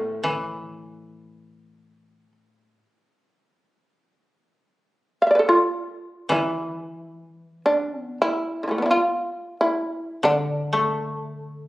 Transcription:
0.00 2.71 A2 soft
0.00 2.32 A3 medium
0.24 2.22 E3 soft
5.22 5.26 F5 soft
5.27 5.49 D5 soft
5.27 5.30 E5 soft
5.35 5.39 B4 soft
5.39 5.58 A4 soft
5.49 6.29 F4 medium
6.29 9.31 E3 soft
6.29 7.61 E4 medium
7.66 8.01 D4 medium
8.01 8.17 B3 medium
8.22 8.82 E4 medium
8.63 8.67 D3 soft
8.68 8.85 E3 soft
8.68 8.71 F3 soft
8.68 8.78 A3 soft
8.78 8.97 B3 soft
8.82 8.85 D4 soft
8.82 8.90 E4 soft
8.91 9.56 F4 medium
9.61 10.23 E4 medium
10.23 11.68 D3 soft
10.23 11.68 D4 medium
10.73 11.68 A3 soft

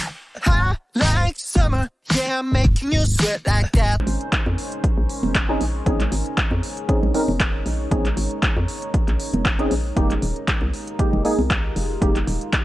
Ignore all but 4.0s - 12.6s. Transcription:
4.00 12.64 G#3 medium
4.00 9.93 C#4 medium
4.00 12.64 D#4 medium
4.00 12.64 A#4 medium
4.00 5.82 C5 medium
4.07 4.18 G#1 medium
4.07 open hi-hat loud
4.21 closed hi-hat soft
4.33 kick loud
4.33 clap loud
4.33 closed hi-hat medium
4.46 4.56 F2 loud
4.46 high conga medium
4.58 open hi-hat medium
4.72 closed hi-hat medium
4.84 kick loud
4.84 closed hi-hat medium
4.98 5.07 A#1 loud
5.09 open hi-hat loud
5.23 5.57 F1 medium
5.23 high conga medium
5.23 low conga medium
5.35 kick loud
5.35 clap loud
5.35 closed hi-hat medium
5.49 5.64 C4 loud
5.49 5.64 C#4 medium
5.49 5.64 D#4 medium
5.49 5.64 G#4 loud
5.61 5.82 A#1 medium
5.61 open hi-hat medium
5.86 6.08 A#1 medium
5.86 6.03 C4 medium
5.86 6.03 C#4 medium
5.86 6.03 D#4 medium
5.86 6.03 G#4 loud
5.86 9.93 C#5 medium
5.86 kick loud
5.86 closed hi-hat medium
5.86 high conga medium
6.00 clap soft
6.00 closed hi-hat soft
6.00 low conga loud
6.12 6.23 G#1 loud
6.12 open hi-hat loud
6.26 closed hi-hat soft
6.38 kick loud
6.38 clap loud
6.38 closed hi-hat medium
6.51 6.61 F2 loud
6.51 high conga medium
6.63 open hi-hat medium
6.77 closed hi-hat soft
6.88 7.11 C4 medium
6.88 7.12 C#4 medium
6.88 7.12 D#4 medium
6.88 7.12 G#4 medium
6.88 kick loud
6.88 closed hi-hat medium
7.03 7.12 A#1 medium
7.03 low conga loud
7.14 7.31 C4 medium
7.14 7.31 C#4 medium
7.14 7.31 D#4 medium
7.14 7.31 A#4 medium
7.14 open hi-hat loud
7.28 7.62 F1 medium
7.28 high conga medium
7.40 kick loud
7.40 clap loud
7.40 closed hi-hat medium
7.66 7.87 A#1 medium
7.66 open hi-hat medium
7.91 8.13 A#1 medium
7.91 8.08 C4 medium
7.91 8.08 C#4 medium
7.91 8.08 D#4 medium
7.91 8.08 G#4 medium
7.91 kick loud
7.91 closed hi-hat medium
7.91 high conga medium
8.05 clap soft
8.05 closed hi-hat soft
8.05 low conga medium
8.17 8.28 G#1 medium
8.17 open hi-hat loud
8.31 closed hi-hat soft
8.43 kick loud
8.43 clap loud
8.43 closed hi-hat medium
8.57 8.66 F2 loud
8.57 high conga medium
8.68 open hi-hat medium
8.82 closed hi-hat soft
8.94 kick loud
8.94 closed hi-hat medium
9.08 9.18 A#1 loud
9.08 clap soft
9.08 closed hi-hat soft
9.20 open hi-hat medium
9.34 9.68 F1 medium
9.34 closed hi-hat soft
9.34 high conga medium
9.34 low conga medium
9.45 kick loud
9.45 clap loud
9.45 closed hi-hat medium
9.59 9.74 C4 medium
9.59 9.74 C#4 medium
9.59 9.74 D#4 medium
9.59 9.74 G#4 loud
9.59 closed hi-hat soft
9.71 9.92 A#1 medium
9.71 open hi-hat medium
9.96 10.18 F1 medium
9.96 10.13 G#3 medium
9.96 10.13 A#3 medium
9.96 10.13 D#4 medium
9.96 12.64 F4 medium
9.96 12.64 G4 medium
9.96 10.13 G4 loud
9.96 kick loud
9.96 closed hi-hat medium
9.96 high conga medium
10.10 clap soft
10.10 closed hi-hat soft
10.10 low conga medium
10.22 10.34 D#1 medium
10.22 open hi-hat loud
10.36 closed hi-hat soft
10.48 kick loud
10.48 clap loud
10.48 closed hi-hat medium
10.61 10.71 C2 loud
10.61 high conga medium
10.74 open hi-hat medium
10.87 closed hi-hat soft
10.99 11.22 G#3 medium
10.99 11.22 A#3 medium
10.99 11.22 D#4 medium
10.99 11.22 G4 medium
10.99 kick loud
10.99 closed hi-hat medium
11.13 11.23 F1 loud
11.13 low conga medium
11.24 11.41 G#3 medium
11.24 11.41 A#3 medium
11.24 11.41 D#4 medium
11.24 11.42 G#4 medium
11.24 open hi-hat loud
11.39 11.73 C2 medium
11.39 high conga medium
11.50 kick loud
11.50 clap loud
11.50 closed hi-hat medium
11.76 11.97 F1 medium
11.76 open hi-hat medium
12.01 12.23 F1 loud
12.01 12.18 G#3 medium
12.01 12.18 A#3 medium
12.01 12.18 D#4 medium
12.01 12.18 G4 medium
12.01 kick loud
12.01 closed hi-hat medium
12.01 high conga medium
12.16 clap soft
12.16 closed hi-hat soft
12.16 low conga medium
12.27 12.39 D#1 medium
12.27 open hi-hat loud
12.41 closed hi-hat soft
12.53 kick loud
12.53 clap loud
12.53 closed hi-hat medium

